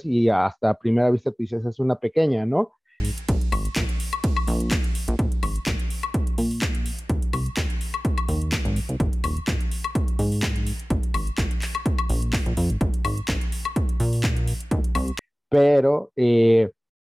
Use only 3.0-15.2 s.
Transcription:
Already playing: G#2
3.05 open hi-hat
3.18 closed hi-hat
3.28 A#1, kick, closed hi-hat, ride
3.41 closed hi-hat
3.52 G#1, open hi-hat, high woodblock
3.65 closed hi-hat
3.76 A#1, kick, clap, closed hi-hat, ride
3.89 closed hi-hat
4.00 open hi-hat
4.13 closed hi-hat, high woodblock
4.24 kick, closed hi-hat, ride
4.37 high woodblock
4.47 A#1, open hi-hat
4.60 closed hi-hat
4.71 kick, clap, closed hi-hat, ride
4.84 closed hi-hat
4.95 open hi-hat
5.08 A#1, closed hi-hat
5.19 A#1, kick, closed hi-hat
5.32 closed hi-hat
5.43 G#1, open hi-hat, high woodblock
5.56 closed hi-hat
5.66 A#1, kick, clap, closed hi-hat
5.79 closed hi-hat
5.90 open hi-hat
6.03 closed hi-hat, high woodblock
6.14 kick, closed hi-hat
6.27 closed hi-hat
6.38 A#2, open hi-hat
6.51 open hi-hat
6.62 kick, clap, closed hi-hat
6.75 closed hi-hat
6.86 open hi-hat
6.99 closed hi-hat
7.09 D#2, kick, closed hi-hat
7.22 closed hi-hat
7.33 C2, open hi-hat, high woodblock
7.46 closed hi-hat
7.57 D#2, kick, clap, closed hi-hat
7.70 closed hi-hat
7.81 open hi-hat
7.94 closed hi-hat, high woodblock
8.05 kick, closed hi-hat
8.18 closed hi-hat, high woodblock
8.29 D#2, open hi-hat
8.42 closed hi-hat
8.52 kick, clap, closed hi-hat
8.65 G#1, closed hi-hat
8.76 open hi-hat
8.89 C2, closed hi-hat
9.00 G#1, kick, closed hi-hat
9.13 closed hi-hat
9.24 D#1, open hi-hat, high woodblock
9.37 closed hi-hat
9.47 G#1, kick, clap, closed hi-hat
9.61 closed hi-hat
9.71 open hi-hat
9.84 closed hi-hat, high woodblock
9.95 kick, closed hi-hat
10.08 closed hi-hat
10.19 G#2, open hi-hat
10.32 open hi-hat
10.43 kick, clap, closed hi-hat
10.56 closed hi-hat
10.67 open hi-hat
10.79 closed hi-hat
10.90 A#1, kick, closed hi-hat
11.03 closed hi-hat
11.14 G#1, open hi-hat, high woodblock
11.27 closed hi-hat
11.38 A#1, kick, clap, closed hi-hat
11.51 closed hi-hat
11.62 clap, open hi-hat
11.75 closed hi-hat, high woodblock
11.86 kick, closed hi-hat
11.98 closed hi-hat, high woodblock
12.09 A#1, open hi-hat
12.22 closed hi-hat
12.33 kick, clap, open hi-hat
12.46 A#1, closed hi-hat
12.57 F2, open hi-hat
12.70 G#1, closed hi-hat
12.81 A#1, kick, closed hi-hat
12.94 closed hi-hat
13.05 G#1, open hi-hat, high woodblock
13.18 closed hi-hat
13.28 A#1, kick, clap, closed hi-hat
13.41 closed hi-hat
13.52 open hi-hat
13.65 closed hi-hat, high woodblock
13.76 kick, closed hi-hat
13.89 closed hi-hat
14.00 A#2, open hi-hat
14.13 open hi-hat
14.24 kick, clap, closed hi-hat
14.37 closed hi-hat
14.47 open hi-hat
14.60 closed hi-hat
14.71 D#2, kick, closed hi-hat
14.84 closed hi-hat
14.95 C2, open hi-hat, high woodblock
15.08 closed hi-hat

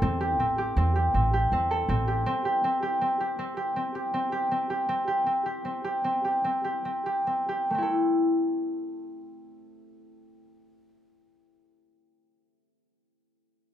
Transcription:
Already playing: G4 A4
0.02 E2 C4
0.21 G4
0.39 A1 C4
0.58 G4
0.77 E2 C4
0.96 G4
1.14 A1 C4
1.34 G4
1.52 E2 C4
1.71 A4
1.89 A1 C4
2.08 G4
2.26 C4
2.45 G4
2.64 C4
2.83 G4
3.01 C4
3.20 G4
3.39 C4
3.57 G4
3.76 C4
3.95 G4
4.14 C4
4.32 G4
4.51 C4
4.70 G4
4.89 C4
5.08 G4
5.26 C4
5.46 G4
5.65 C4
5.84 G4
6.04 C4
6.25 G4
6.44 C4
6.64 G4
6.85 C4
7.06 G4
7.27 C4
7.49 G4
7.70 A3
7.74 C4 E4
7.83 A4

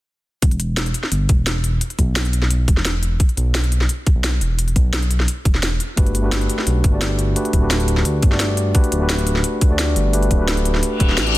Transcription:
0.42 E1, kick, closed hi-hat
0.51 closed hi-hat
0.60 closed hi-hat
0.77 snare, closed hi-hat
0.86 closed hi-hat
0.94 closed hi-hat
1.03 snare
1.12 G1, closed hi-hat
1.29 E1, kick, closed hi-hat
1.47 snare, closed hi-hat
1.64 closed hi-hat
1.81 closed hi-hat
1.90 closed hi-hat
1.99 B1, kick, closed hi-hat
2.16 snare, closed hi-hat
2.25 closed hi-hat
2.33 closed hi-hat
2.42 snare
2.51 B1, closed hi-hat
2.68 E1, kick, closed hi-hat
2.77 snare
2.85 snare, closed hi-hat
3.03 closed hi-hat
3.20 kick, closed hi-hat
3.29 closed hi-hat
3.37 B1, closed hi-hat
3.55 snare, closed hi-hat
3.64 closed hi-hat
3.72 closed hi-hat
3.81 snare
3.89 closed hi-hat
4.07 kick, closed hi-hat
4.16 B1
4.24 snare, closed hi-hat
4.41 E1, closed hi-hat
4.59 closed hi-hat
4.68 closed hi-hat
4.76 B1, kick, closed hi-hat
4.93 snare, closed hi-hat
5.02 closed hi-hat
5.11 closed hi-hat
5.20 snare
5.28 closed hi-hat
5.45 E1, kick, closed hi-hat
5.54 snare
5.63 snare, closed hi-hat
5.80 closed hi-hat
5.96 G1 A3 D4 F#4 G4 B4, kick, closed hi-hat
6.07 closed hi-hat
6.15 closed hi-hat
6.22 A3 D4 F#4 G4 B4
6.32 snare, closed hi-hat
6.41 closed hi-hat
6.50 closed hi-hat
6.58 snare
6.67 B1, closed hi-hat
6.84 G1, kick, closed hi-hat
6.91 A3 D4 F#4 G4 D5
7.01 snare, closed hi-hat
7.19 closed hi-hat
7.35 A3 D4 F#4 G4 B4, closed hi-hat
7.45 closed hi-hat
7.53 D1, kick, closed hi-hat
7.60 A3 D4 F#4 G4
7.64 B4
7.71 snare, closed hi-hat
7.80 closed hi-hat
7.88 closed hi-hat
7.97 snare
8.05 D2, closed hi-hat
8.22 G1, kick, closed hi-hat
8.30 A3 D4 F#4 G4, snare
8.34 D5
8.40 snare, closed hi-hat
8.57 closed hi-hat
8.74 A3 D4 F#4 G4 B4, kick, closed hi-hat
8.84 closed hi-hat
8.92 D1, closed hi-hat
8.99 A3 D4 F#4 G4 B4
9.09 snare, closed hi-hat
9.18 closed hi-hat
9.27 closed hi-hat
9.36 snare
9.44 closed hi-hat
9.61 kick, closed hi-hat
9.69 D2 A3 D4 F#4 G4 D5
9.79 snare, closed hi-hat
9.96 G1, closed hi-hat
10.12 A3 D4 F#4 G4 B4, closed hi-hat
10.23 closed hi-hat
10.31 D1, kick, closed hi-hat
10.38 A3 D4 F#4 G4 B4
10.48 snare, closed hi-hat
10.57 closed hi-hat
10.65 closed hi-hat
10.74 snare
10.83 closed hi-hat, reverse cymbal
10.99 D1 A3 D4 F#4 G4 B4, kick, closed hi-hat
11.09 snare
11.17 A1, snare, closed hi-hat
11.26 A3 C4 E4 G4 D5, closed hi-hat

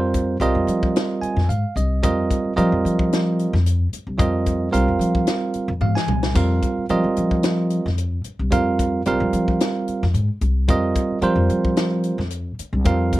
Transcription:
Already playing: F2 G3 C4 F4 A#4 C5
0.14 kick, closed hi-hat
0.40 C2 G3 C4 F4 A#4 D#5, closed hi-hat
0.55 F2
0.67 F3, closed hi-hat
0.83 kick
0.96 snare, closed hi-hat
1.22 G#5, muted upright bass stroke, closed hi-hat
1.36 F2, snare
1.49 G#2 F5, closed hi-hat
1.76 C2 D#5, closed hi-hat
2.03 F2 G3 C4 F4 A#4 D#5, kick, closed hi-hat
2.31 kick, closed hi-hat
2.44 muted upright bass stroke
2.56 F3 G3 C4 F4 A#4 D#5, closed hi-hat
2.72 F2
2.85 F3, closed hi-hat
2.99 kick
3.13 snare, closed hi-hat
3.39 closed hi-hat
3.53 F2, snare
3.66 closed hi-hat
3.93 muted upright bass stroke, closed hi-hat
4.07 C2
4.18 F2 G3 C4 F4 A#4 D#5, kick, closed hi-hat
4.46 kick, closed hi-hat
4.71 C2 G3 C4 F4 A#4 F5, closed hi-hat
4.88 F2
4.99 F3, closed hi-hat
5.15 kick
5.27 snare, closed hi-hat
5.54 muted upright bass stroke, closed hi-hat
5.68 F2
5.81 G#2 F5, high tom
5.95 G#5, snare
6.08 C2, mid tom
6.23 snare
6.35 F2 G3 C4 F4 A#4 F5, kick, closed hi-hat, splash
6.63 kick, closed hi-hat
6.78 muted upright bass stroke
6.89 F3 G3 C4 F4 A#4 D#5, closed hi-hat
7.04 F2
7.16 F3, closed hi-hat
7.31 kick
7.43 snare, closed hi-hat
7.70 closed hi-hat
7.86 F2, snare
7.98 closed hi-hat
8.24 muted upright bass stroke, closed hi-hat
8.39 C2
8.50 F2 G3 C4 F4 A#4 F5, kick, closed hi-hat
8.79 kick, closed hi-hat
9.06 C2 G3 C4 F4 A#4 F5, closed hi-hat
9.20 F2
9.33 F3, closed hi-hat
9.48 kick
9.60 snare, closed hi-hat
9.88 muted upright bass stroke, closed hi-hat
10.03 F2, snare
10.14 G#2, closed hi-hat
10.41 C2, closed hi-hat
10.68 F2 G3 C4 F4 A#4 D#5, kick, closed hi-hat
10.95 kick, closed hi-hat
11.10 muted upright bass stroke
11.21 F3 G3 C4 F4 A#4 C5, closed hi-hat
11.36 F2
11.49 F3, closed hi-hat
11.65 kick
11.77 snare, closed hi-hat
12.04 closed hi-hat
12.18 F2, snare
12.31 closed hi-hat
12.59 muted upright bass stroke, closed hi-hat
12.73 C2
12.85 F2 G3 C4 F4 A#4 F5, kick, closed hi-hat
13.13 kick, closed hi-hat

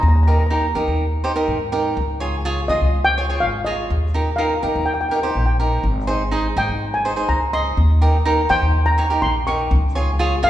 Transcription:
0.01 D#2 A#5
0.08 A#5
0.16 A#5
0.23 A#5
0.27 D#4 G4 A#4 A#5
0.39 A#5
0.46 A#5
0.50 D#4 G4 A#4 A#5
0.60 A#5
0.75 D#3 D#4 G4 A#4
0.88 D#2
1.24 D#4 G4 C5
1.36 D#4 G4 A#4
1.48 G#2
1.72 D#4 G4 A#4
1.97 C#2
2.20 F4 G#4 C#5
2.45 F4 G#4 C#5
2.68 C#3 F4 G#4 D#5
2.81 C#2
3.05 G5
3.18 F4 G#4 C#5
3.30 F4 G#4 C#5
3.40 G#1 F5
3.65 F4 G#4 C#5 D#5
3.90 D#2
4.14 D#4 G4 A#4
4.36 D#4 G4 A#4 F5
4.63 D#3 D#4 G4 A#4
4.76 D#2
4.85 G5
4.94 G5
5.01 G5
5.09 D#4 G4 A#4 G5
5.16 G5
5.23 D#4 G4 C5 G5
5.31 G5
5.35 A#1 G5
5.46 G5
5.60 D#4 G4 A#4
5.83 G#1
6.07 D#4 G#4 C5
6.31 D#4 G#4 C5
6.56 G#2 D#4 G#4 C5 G5
6.68 G#1
6.94 G#5
7.05 D#4 G#4 C5
7.16 D#4 G#4 C5
7.28 C#2 A#5
7.53 D#4 G#4 D#5 C6
7.77 D#2
8.02 D#4 G4 A#4
8.25 D#4 G4 A#4
8.49 D#3 D#4 G4 C5 G5
8.62 D#2
8.86 A#5
8.98 D#4 G4 C#5
9.10 D#4 G4 A#4
9.22 A#1 C6
9.47 D#4 G4 A#4 C#6
9.71 C#2
9.95 F4 G#4 C#5
10.19 F4 G#4 C#5
10.43 C#3 F4 G#4 C#5 F5

